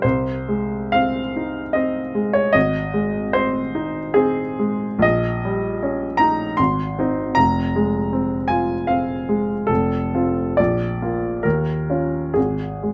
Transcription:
0.02 C2 C5
0.48 G#3
0.92 C4 F5
1.36 D#4
1.73 C4 D#5
2.15 G#3
2.33 C#5
2.53 G#1 D#5
2.94 G#3
3.33 C4 C5
3.75 D#4
4.14 C4 G#4
4.59 G#3
4.99 A#1 D#5
5.45 G3
5.83 C#4
6.17 D#4 A#5
6.57 G#1 C6
6.99 C4 D#4
7.35 F1 A#5
7.76 G#3
8.13 C4
8.48 F4 G#5
8.87 C4 F5
9.29 G#3
9.67 F1 A4
10.15 C4 F4
10.57 A#1 D5
11.02 A#3 F4
11.43 D#2 A#4
11.90 C#4 F4
12.34 G#1 G#4
12.83 G#3

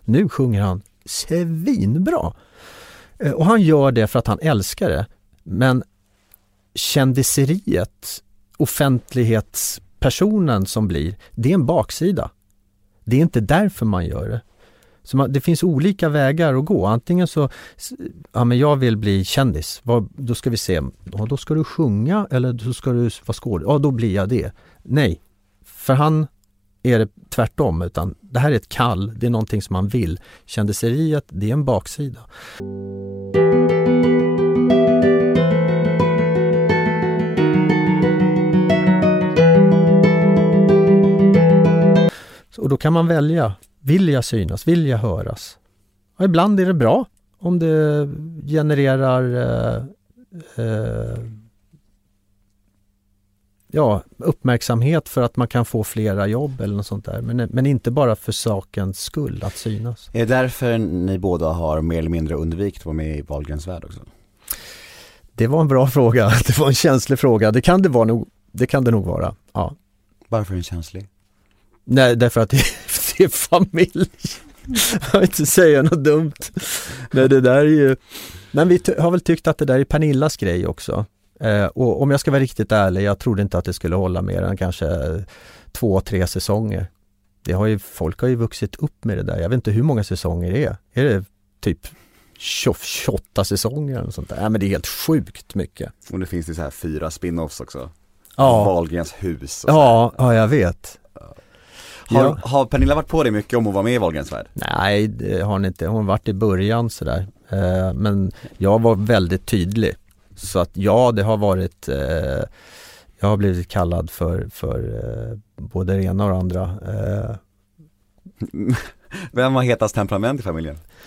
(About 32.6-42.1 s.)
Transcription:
Already playing: G2 B3 D4
33.34 E3 G4
33.52 B3
33.69 G4 A4
33.86 B3
34.03 G4 B4
34.19 B3
34.38 G4
34.55 B3
34.70 G4 E5
34.87 B3
35.02 G4 D5
35.20 B3
35.35 E3 C5
35.51 A3
35.68 F#4
35.85 A3
35.99 F#4 B4
36.18 A3
36.35 F#4
36.53 A3
36.69 F#4 A4
36.86 A3
37.02 F#4
37.19 A3
37.37 D#3 F#4
37.53 F#3
37.69 F#4 A4
37.86 F#3
38.02 F#4 B4
38.20 F#3
38.36 F#4
38.53 F#3
38.70 F#4 E5
38.87 F#3
39.02 F#4 D#5
39.21 F#3
39.36 E3 B4
39.55 G3
39.71 E4
39.87 G3
40.03 E4 A4
40.21 G3
40.36 E4
40.52 G3
40.69 E4 G4
40.87 G3
41.03 E4
41.19 G3
41.34 E3 A4
41.49 G3
41.64 E4 B4
41.81 G3
41.95 E4 C5

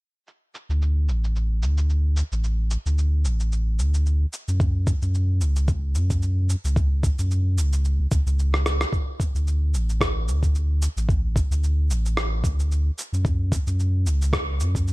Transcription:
0.27 shaker
0.55 shaker
0.69 D2, shaker
0.82 shaker
1.08 A1, shaker
1.24 shaker
1.36 shaker
1.62 D2, shaker
1.78 shaker
1.90 shaker
2.17 shaker
2.32 A1, shaker
2.44 shaker
2.71 shaker
2.86 D2, shaker
2.98 shaker
3.25 A1, shaker
3.40 shaker
3.52 shaker
3.79 D2, shaker
3.94 shaker
4.06 shaker
4.33 shaker
4.48 F#2, shaker
4.60 kick, shaker
4.87 kick, shaker
5.02 F#2, shaker
5.14 shaker
5.41 C#2, shaker
5.56 shaker
5.68 kick, shaker
5.95 F#2, shaker
6.10 kick, shaker
6.22 shaker
6.49 shaker
6.64 C#2, shaker
6.76 kick, shaker
7.03 kick, shaker
7.19 F#2, shaker
7.31 shaker
7.57 C#2, shaker
7.73 shaker
7.85 shaker
8.00 C#2
8.11 C#2, kick, shaker
8.26 C#2, shaker
8.39 shaker
8.54 cross-stick
8.66 cross-stick, shaker
8.81 cross-stick, shaker
8.93 kick, shaker
9.20 kick, shaker
9.34 D2, shaker
9.47 shaker
9.74 A1, shaker
9.89 shaker
10.01 kick, cross-stick, shaker
10.28 D2, shaker
10.43 kick, shaker
10.55 shaker
10.82 shaker
10.97 A1, shaker
11.09 kick, shaker
11.36 kick, shaker
11.51 D2, shaker
11.64 shaker
11.89 A1, shaker
12.06 shaker
12.17 cross-stick, shaker
12.44 D2, kick, shaker
12.60 shaker
12.72 shaker
12.98 shaker
13.13 F#2, shaker
13.25 kick, shaker
13.52 kick, shaker
13.67 F#2, shaker
13.80 shaker
14.06 C#2, shaker
14.22 shaker
14.33 kick, cross-stick, shaker
14.60 F#2, shaker
14.75 kick, shaker
14.88 shaker

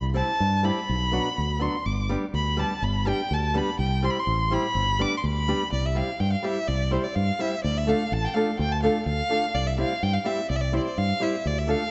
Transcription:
Already playing: C2
0.14 G3 C4 E4 G4 A5
0.40 G2
0.63 G3 C4 E4 G4 B5
0.89 B1
1.12 F#3 B3 D4 F#4
1.38 D2
1.59 F#3 B3 D4 F#4 C6
1.86 G1 D6
2.09 G3 B3 D4 G4
2.34 D2 B5
2.57 G3 B3 D4 G4 A5
2.82 G1 B5
3.05 G3 B3 D4 G4 G5
3.31 D2 A5
3.54 G3 B3 D4 G4 B5
3.79 C2 G5
4.02 G3 C4 E4 G4 C6
4.10 B5
4.20 C6
4.27 A1
4.51 G3 C4 E4 G4 B5
4.75 G1
4.99 G3 B3 D4 G4 D6
5.17 C6
5.24 D2 B5
5.48 G3 B3 D4 G4
5.72 C2 D5
5.85 E5
5.95 G3 C4 E4 G4 F5
6.20 G2 G5
6.33 F5
6.42 G3 C4 E4 G4 E5
6.68 C2 D5
6.91 G3 C4 E4 G4 C5
7.04 D5
7.15 G2 F5
7.39 G3 C4 E4 G4 E5
7.64 D2 D5
7.78 E5
7.87 A3 D4 F4 A4 F5
8.12 A1 A5
8.25 G5 A5
8.34 A3 D4 F4 A4 F5
8.59 D2 G5
8.72 A5
8.83 A3 D4 F4 A4 F5
9.06 D2 F5
9.29 A3 D4 F4 A4
9.55 C2 D5
9.67 E5
9.77 G3 C4 E4 G4 F5
10.03 G2 G5
10.14 F5
10.24 G3 C4 E4 G4 E5
10.50 C2 D5
10.56 E5
10.61 D5
10.72 G3 C4 E4 G4 C5
10.77 C5 D5
10.86 D5
10.98 G2 F5
11.20 G3 C4 E4 G4 E5
11.46 D2 D5
11.58 E5
11.67 A3 D4 F4 A4 F5

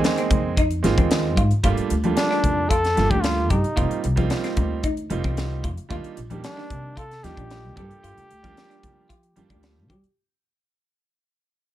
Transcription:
Already playing: G#3 A#3 C4 D#4 G#4
0.04 snare, closed hi-hat
0.18 C4, closed hi-hat
0.30 F2, kick, closed hi-hat, low conga
0.57 D#4, kick, closed hi-hat
0.71 closed hi-hat
0.83 G#1 G#3 A#3 C4 D#4 F4, snare, closed hi-hat, high conga
0.98 D#2 C4, kick, closed hi-hat, high conga
1.11 snare, closed hi-hat
1.37 G#2 F4, kick, closed hi-hat
1.51 muted upright bass stroke, closed hi-hat
1.63 G1 G3 A3 A#3 D4 F4, kick, closed hi-hat
1.77 muted upright bass stroke, closed hi-hat
1.90 D2, closed hi-hat
2.04 G3 A3 A#3 D4 F4, closed hi-hat, high conga
2.17 D4, snare, closed hi-hat
2.31 D4, snare
2.44 F2, kick, closed hi-hat, low conga
2.69 F4 A4, kick, closed hi-hat
2.84 snare, closed hi-hat
2.96 G1 G3 A3 A#3 D4 F4, snare, closed hi-hat, high conga
3.10 D2 D4 G4, kick, closed hi-hat, high conga
3.22 F4, snare, closed hi-hat
3.50 G2 D#4 G4, kick, closed hi-hat, low conga
3.64 muted upright bass stroke, closed hi-hat
3.76 F1 G3 A#3 C4 D#4 F4, kick, closed hi-hat
3.91 muted upright bass stroke, closed hi-hat
4.04 C2, closed hi-hat
4.16 G3 A#3 C4 D#4 F4, kick, closed hi-hat, high conga
4.30 snare, closed hi-hat
4.44 C4, snare, closed hi-hat
4.57 D2, kick, closed hi-hat, low conga
4.83 D#4, kick, closed hi-hat
4.97 closed hi-hat
5.10 F1 G3 A#3 C4 D#4 F4, closed hi-hat, high conga
5.24 C2 C4, kick, closed hi-hat, high conga
5.37 snare, closed hi-hat
5.64 F2 F4, kick, closed hi-hat, low conga
5.77 muted upright bass stroke, closed hi-hat
5.89 D#2 G3 A#3 D4 D#4 F4, kick, closed hi-hat
6.04 muted upright bass stroke, closed hi-hat
6.17 A#1, closed hi-hat
6.30 D#3 G3 A#3 D4 G4, closed hi-hat, high conga
6.44 D4, snare, closed hi-hat
6.57 D4, snare
6.70 C3, kick, closed hi-hat, low conga
6.97 F4 A4, kick, closed hi-hat
7.11 snare, closed hi-hat
7.23 D#2 G3 A#3 D4 D#4 F4 G4, snare, closed hi-hat, high conga
7.37 A#1 D4, kick, closed hi-hat, high conga
7.51 snare, closed hi-hat
7.76 G2 G3 A#3 D4 F4 G4 A4, kick, closed hi-hat, low conga
7.91 muted upright bass stroke, closed hi-hat
8.04 G2 F4, closed hi-hat
8.17 muted upright bass stroke, closed hi-hat, low conga
8.31 D2, closed hi-hat
8.43 G3 A#3 D4 F4 A#4, kick, closed hi-hat, high conga
8.57 snare, closed hi-hat
8.70 D4, closed hi-hat
8.83 F3, kick, closed hi-hat, low conga
9.09 F4, kick, closed hi-hat
9.23 closed hi-hat
9.36 G2 G3 A#3 D4 F4 G4, closed hi-hat, high conga
9.50 D2 D4, kick, closed hi-hat, high conga
9.63 snare, closed hi-hat
9.90 G3 G4, kick, closed hi-hat, low conga
10.04 muted upright bass stroke, closed hi-hat

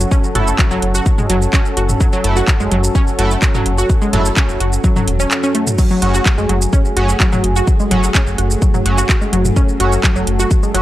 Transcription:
Already playing: F#2 F#3 C#4 F#4 A4
0.00 shaker
0.11 C#4, kick, shaker
0.24 shaker
0.35 F#1 A3 E4 F#4 A4, closed hi-hat, mid tom
0.47 shaker
0.59 F#3, kick, clap, shaker
0.71 F#1 F#3, shaker
0.82 F#1, closed hi-hat
0.95 F#4, shaker
1.06 kick, shaker
1.18 G#3, mid tom, shaker
1.30 F#1 F#3, closed hi-hat
1.42 shaker
1.53 C#4, kick, clap, shaker
1.66 shaker
1.77 F#1 F#4, closed hi-hat
1.89 mid tom, shaker
2.00 F#3, kick, shaker
2.13 F#3, shaker
2.24 F#1 A3 E4 A4, closed hi-hat
2.36 F#4, shaker
2.48 kick, clap, shaker
2.60 F#1 G#3, shaker
2.71 F#1 F#3, closed hi-hat
2.84 shaker
2.95 C#4, kick, shaker
3.07 shaker
3.19 F#1 A3 E4 F#4 A4, closed hi-hat
3.31 shaker
3.42 F#3, kick, clap, shaker
3.55 F#3, mid tom, shaker
3.66 F#1, closed hi-hat
3.78 F#4, shaker
3.90 kick, shaker
4.02 G#3, shaker
4.13 F#1 F#3 A3 E4 A4, closed hi-hat, mid tom
4.25 shaker
4.37 C#4, kick, clap, shaker
4.49 F#1, shaker
4.60 F#1 F#4, closed hi-hat
4.73 shaker
4.84 F#3, kick, shaker
4.96 F#3, mid tom, shaker
5.08 E1, closed hi-hat
5.20 C#4, shaker
5.31 clap, shaker
5.43 C#4, shaker
5.55 A3, closed hi-hat
5.67 mid tom, shaker
5.78 F#2 F#3 A3 F#4 G#4, kick, crash, shaker
5.91 F#3, shaker
6.02 F#1 F#3 C#4 F#4, closed hi-hat
6.14 F#4, shaker
6.26 kick, clap, shaker
6.38 F#1 G#3, shaker
6.49 F#1 F#3, closed hi-hat
6.62 shaker
6.73 C#4, kick, shaker
6.85 shaker
6.96 F#1 F#3 C#4 F#4, closed hi-hat
7.09 shaker
7.20 F#3, kick, clap, shaker
7.32 F#3, mid tom, shaker
7.44 F#1, closed hi-hat
7.56 F#4, shaker
7.67 kick, shaker
7.80 G#3, shaker
7.91 F#1 F#3 C#4 F#4, closed hi-hat, mid tom
8.03 shaker
8.15 C#4, kick, clap, shaker
8.27 F#1, shaker
8.38 F#1 F#4, closed hi-hat
8.51 shaker
8.62 F#3, kick, shaker
8.74 F#3, mid tom, shaker
8.86 F#1 F#3 C#4 F#4, closed hi-hat
8.98 F#4, shaker
9.09 kick, clap, shaker
9.21 G#3, shaker
9.33 F#1 F#3, closed hi-hat
9.45 mid tom, shaker
9.56 C#4 A4, kick, shaker
9.69 shaker
9.80 F#1 F#3 C#4 F#4, closed hi-hat
9.92 shaker
10.04 F#3, kick, clap, shaker
10.16 F#1 F#3, shaker
10.27 F#1, closed hi-hat
10.40 F#4, shaker
10.51 kick, shaker
10.63 G#3, shaker
10.74 F#1 F#3 C#4 F#4, closed hi-hat

